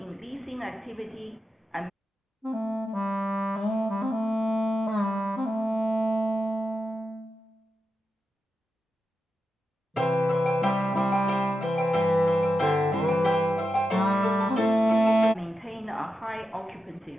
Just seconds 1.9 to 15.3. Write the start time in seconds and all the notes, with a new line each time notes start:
2.44 C4
2.53 A3
2.86 A3
2.94 G3
3.57 A3
3.90 G3
4.02 C4
4.11 A3
4.87 G3
5.37 C4
5.45 A3
9.96 C3 E3 E4 G4 C5 E5 G5
10.29 E4 C5 E5 G5
10.46 E4 C5 G5
10.61 G3 C4 E4 G4 C5 E5 G5
10.94 G3 C4 E4 C5 E5 G5
11.12 E4 C5 G5
11.28 E4 G4 C5 E5 G5
11.61 E3 E4 C5 E5 G5
11.78 E4 C5 G5
11.93 G2 E4 G4 C5 E5 G5
12.26 E4 C5 E5 G5
12.43 E4 C5 G5
12.59 D3 G3 C4 E4 G4 C5 E5 G5
12.92 E3 G3 C4 E4 C5 E5 G5
13.08 E4 C5 G5
13.24 E4 G4 C5 E5 G5
13.58 E4 C5 E5 G5
13.74 E4 C5 G5
13.90 A2 G3 E4 A4 C5 E5 A5
14.23 E4 A4 E5 A5
14.40 E4 A4 A5
14.49 C4
14.56 A3 C4 E4 A4 C5 E5 A5
14.90 A3 C4 E4 A4 E5 A5
15.06 E4 A4 A5
15.23 E4 A4 C5 E5 A5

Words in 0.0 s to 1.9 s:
in leasing activity, and